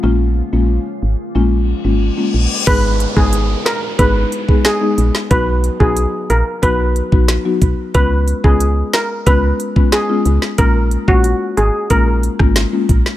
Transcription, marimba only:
X:1
M:4/4
L:1/16
Q:1/4=91
K:G#dor
V:1 name="Marimba"
[G,A,CE] z2 [G,A,CE] z4 [G,A,CE] z2 [G,A,CE] z [G,A,CE] z2 | [G,B,DG] z2 [G,B,DG] z4 [G,B,DG] z2 [G,B,DG] z [G,B,DG] z2 | [F,B,DF] z2 [F,B,DF] z4 [F,B,DF] z2 [F,B,DF] z [F,B,DF] z2 | [G,B,CE] z2 [G,B,CE] z4 [G,B,CE] z2 [G,B,CE] z [G,B,CE] z2 |
[G,A,CE] z2 [G,A,CE] z4 [G,A,CE] z2 [G,A,CE] z [G,A,CE] z2 |]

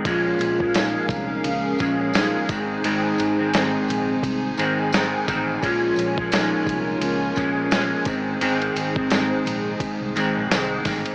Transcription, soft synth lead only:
X:1
M:4/4
L:1/8
Q:"Swing 16ths" 1/4=86
K:Abmix
V:1 name="Soft synth lead"
F2 E2 D2 E2 | E2 C4 z2 | F2 E2 D3 C- | C6 z2 |]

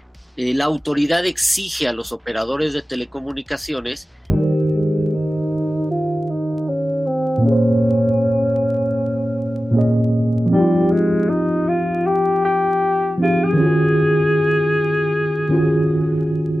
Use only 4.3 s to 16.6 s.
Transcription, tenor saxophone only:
X:1
M:4/4
L:1/16
Q:"Swing 16ths" 1/4=78
K:Ebmix
V:1 name="Tenor saxophone"
G,2 A,2 E4 F2 E2 D2 C2 | D12- D2 z2 | G,2 A,2 E2 F2 G2 G4 F A- | A12- A2 z2 |]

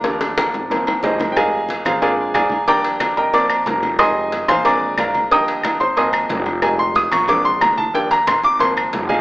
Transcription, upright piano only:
X:1
M:4/4
L:1/8
Q:1/4=182
K:Eb
V:1 name="Upright piano"
[Bdfb] z4 z [EAce]2 | [Aefga]3 [FAcf] [Adfa]2 [Adfa]2 | [dgbd']3 [Begb] [dd']2 [Bb]2 | [eac'e']3 [cfac'] [dabd']2 [Bdfb]2 |
[egbe']3 [cc'] [eac'e']2 z2 | a c' e' _d' =d' c' b =a | g b c' d' c' z2 [Aefa] |]
V:2 name="Upright piano" clef=bass
[F,G,D]4 [F,B,C]4 | [G,A,E] z3 [A,CD]3 z | [F,G,D]4 [F,B,C]3 z | [G,A,E]3 z [A,CD]4 |
[D,F,G,]3 z [F,B,C]3 z | [G,A,E]3 z [A,CD]3 z | [F,G,D] z3 [F,B,C]4 |]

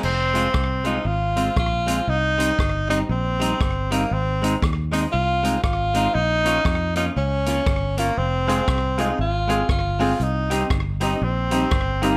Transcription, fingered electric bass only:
X:1
M:4/4
L:1/8
Q:"Swing" 1/4=118
K:Fm
V:1 name="Fingered electric bass" clef=bass
F,,,2 C,,2 A,,,2 B,,,2 | C,,2 G,,,2 B,,,2 G,,,2 | A,,,2 E,,2 C,,2 A,,,2 | B,,,2 F,,2 D,,2 G,,,2 |
F,,,2 C,,2 A,,,2 G,,,2 | C,,2 G,,,2 B,,,2 G,,,2 |]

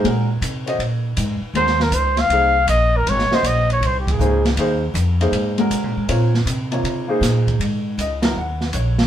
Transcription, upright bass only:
X:1
M:4/4
L:1/8
Q:"Swing" 1/4=159
K:Ebdor
V:1 name="Upright bass" clef=bass
B,,2 C,2 B,,2 A,, z | E,,2 D,,2 C,,2 B,,,2 | A,,, z B,,,2 C,,2 D,,2 | E,,2 F,,2 A,,2 (3D, B,, A,, |
B,,2 C,2 D,2 B,,2 | [K:G#m] G,,2 C,,2 D,,2 A,,,2 |]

